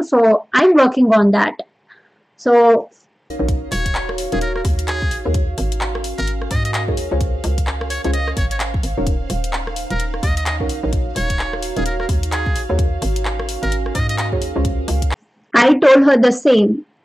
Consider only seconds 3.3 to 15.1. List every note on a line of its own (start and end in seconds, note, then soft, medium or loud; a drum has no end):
3.30 5.97 D#4 medium
3.30 7.21 F#4 medium
3.30 5.97 C#5 medium
3.30 15.14 F5 medium
3.39 3.68 A#1 medium
3.39 4.29 C#4 medium
3.39 4.29 D#4 medium
3.39 4.29 F#4 medium
3.39 4.29 A#4 medium
3.39 4.29 C#5 loud
3.48 kick loud
3.48 closed hi-hat medium
3.72 4.27 D#1 loud
3.72 4.09 C#5 medium
3.72 cross-stick soft
3.72 open hi-hat loud
3.86 kick medium
3.86 closed hi-hat medium
3.95 clap loud
4.09 cross-stick medium
4.18 open hi-hat loud
4.32 4.61 D#1 medium
4.32 4.41 C#4 medium
4.32 4.41 D#4 medium
4.32 4.41 F#4 medium
4.32 4.40 G#4 medium
4.32 4.41 A#4 medium
4.32 4.41 F5 medium
4.32 closed hi-hat soft
4.41 4.51 A#4 medium
4.41 closed hi-hat medium
4.56 4.62 A#4 medium
4.56 cross-stick medium
4.65 5.13 D#2 medium
4.65 kick loud
4.65 open hi-hat loud
4.79 closed hi-hat medium
4.88 5.17 G#4 medium
4.88 clap loud
4.88 closed hi-hat medium
5.02 kick loud
5.11 5.22 G#1 medium
5.11 10.21 C#4 medium
5.11 open hi-hat loud
5.25 5.55 D#2 medium
5.25 5.42 D#4 medium
5.25 5.42 F#4 medium
5.25 5.42 G#4 medium
5.25 5.42 A#4 medium
5.25 5.42 C#5 loud
5.34 kick loud
5.34 closed hi-hat medium
5.58 6.13 G#1 loud
5.58 cross-stick soft
5.58 open hi-hat loud
5.72 closed hi-hat medium
5.77 7.96 A#4 medium
5.81 clap loud
5.95 cross-stick medium
6.04 open hi-hat loud
6.18 6.48 G#1 medium
6.18 6.32 A#4 medium
6.18 closed hi-hat soft
6.27 closed hi-hat medium
6.42 cross-stick medium
6.51 6.99 G#2 medium
6.51 6.62 D#5 medium
6.51 kick loud
6.51 open hi-hat loud
6.65 6.71 D#5 medium
6.65 closed hi-hat medium
6.74 6.83 D#5 medium
6.74 clap loud
6.74 closed hi-hat medium
6.88 7.08 D#4 medium
6.88 7.08 F#4 medium
6.88 7.08 G#4 medium
6.88 7.08 A#4 medium
6.88 7.08 C#5 medium
6.88 kick medium
6.97 7.08 D#2 medium
6.97 open hi-hat medium
7.11 7.40 C#2 medium
7.11 8.01 C#4 medium
7.11 8.01 F4 medium
7.11 8.01 G#4 medium
7.11 8.01 C5 medium
7.11 8.01 C#5 loud
7.21 kick loud
7.21 closed hi-hat medium
7.44 7.99 C#2 loud
7.44 cross-stick soft
7.44 open hi-hat loud
7.58 kick medium
7.58 closed hi-hat medium
7.67 clap loud
7.81 9.07 C5 medium
7.81 cross-stick medium
7.90 7.99 C#5 medium
7.90 open hi-hat loud
8.04 8.34 C#2 medium
8.04 8.13 C#4 medium
8.04 8.13 F4 medium
8.04 8.13 G#4 medium
8.04 8.13 C5 medium
8.04 8.10 C#5 medium
8.04 8.13 C#5 medium
8.04 9.07 F5 medium
8.04 closed hi-hat soft
8.13 8.30 D#5 medium
8.13 closed hi-hat medium
8.28 cross-stick medium
8.37 8.80 G#1 medium
8.37 8.46 C#5 medium
8.37 kick loud
8.37 open hi-hat loud
8.51 8.57 C#5 medium
8.51 closed hi-hat medium
8.60 clap loud
8.60 closed hi-hat medium
8.74 kick loud
8.83 8.94 G#1 medium
8.83 open hi-hat medium
8.97 9.27 D#1 medium
8.97 9.14 C#4 medium
8.97 9.14 D#4 medium
8.97 9.14 F#4 medium
8.97 9.14 A#4 medium
8.97 9.14 C#5 loud
9.07 13.41 D#4 medium
9.07 kick loud
9.07 closed hi-hat medium
9.30 9.85 D#1 loud
9.30 cross-stick soft
9.30 open hi-hat loud
9.44 closed hi-hat medium
9.53 clap loud
9.67 13.41 C#5 medium
9.67 cross-stick medium
9.76 open hi-hat loud
9.90 10.20 D#1 medium
9.90 10.04 A#4 medium
9.90 closed hi-hat soft
10.00 closed hi-hat medium
10.14 cross-stick medium
10.23 10.71 D#2 medium
10.23 10.34 D#5 medium
10.23 kick loud
10.23 open hi-hat loud
10.37 10.43 D#5 medium
10.37 closed hi-hat medium
10.46 10.55 D#5 medium
10.46 clap loud
10.46 closed hi-hat medium
10.60 10.80 C#4 medium
10.60 10.80 D#4 medium
10.60 10.80 F#4 medium
10.60 10.80 A#4 medium
10.60 10.80 C#5 medium
10.60 kick medium
10.65 14.65 F#4 medium
10.69 10.80 A#1 medium
10.69 open hi-hat medium
10.83 11.12 A#1 medium
10.83 11.73 C#4 medium
10.83 11.73 D#4 medium
10.83 11.73 F#4 medium
10.83 11.73 A#4 medium
10.83 11.73 C#5 loud
10.93 kick loud
10.93 closed hi-hat medium
11.16 11.71 D#1 loud
11.16 11.54 C#5 medium
11.16 cross-stick soft
11.16 open hi-hat loud
11.30 kick medium
11.30 closed hi-hat medium
11.39 clap loud
11.53 cross-stick medium
11.63 open hi-hat loud
11.77 12.06 D#1 medium
11.77 11.85 C#4 medium
11.77 11.85 D#4 medium
11.77 11.85 F#4 medium
11.77 11.84 G#4 medium
11.77 11.85 A#4 medium
11.77 11.85 F5 medium
11.77 closed hi-hat soft
11.86 11.95 A#4 medium
11.86 closed hi-hat medium
12.00 12.06 A#4 medium
12.00 cross-stick medium
12.09 12.57 D#2 medium
12.09 kick loud
12.09 open hi-hat loud
12.23 closed hi-hat medium
12.32 12.61 G#4 medium
12.32 clap loud
12.32 closed hi-hat medium
12.46 kick loud
12.55 12.66 G#1 medium
12.55 15.14 C#4 medium
12.55 open hi-hat loud
12.70 12.99 D#2 medium
12.70 12.86 D#4 medium
12.70 12.86 F#4 medium
12.70 12.86 G#4 medium
12.70 12.86 A#4 medium
12.70 12.86 C#5 loud
12.79 kick loud
12.79 closed hi-hat medium
13.02 13.57 G#1 loud
13.02 cross-stick soft
13.02 open hi-hat loud
13.16 closed hi-hat medium
13.25 clap loud
13.40 15.14 A#4 medium
13.40 cross-stick medium
13.49 open hi-hat loud
13.63 13.92 G#1 medium
13.63 13.76 A#4 medium
13.63 closed hi-hat soft
13.72 closed hi-hat medium
13.86 cross-stick medium
13.95 14.43 G#2 medium
13.95 14.06 D#5 medium
13.95 kick medium
13.95 open hi-hat loud
14.09 14.15 D#5 medium
14.09 closed hi-hat medium
14.18 14.27 D#5 medium
14.18 clap loud
14.18 closed hi-hat medium
14.32 14.52 D#4 medium
14.32 14.52 F#4 medium
14.32 14.52 G#4 medium
14.32 14.52 A#4 medium
14.32 14.52 C#5 medium
14.32 kick medium
14.42 14.52 D#2 medium
14.42 open hi-hat loud
14.56 14.85 C#2 medium
14.56 15.14 C#4 medium
14.56 15.14 F4 medium
14.56 15.14 G#4 medium
14.56 15.14 C5 medium
14.56 15.14 C#5 loud
14.65 kick loud
14.65 closed hi-hat medium
14.88 15.14 C#2 loud
14.88 cross-stick soft
14.88 open hi-hat loud
15.02 kick medium
15.02 closed hi-hat medium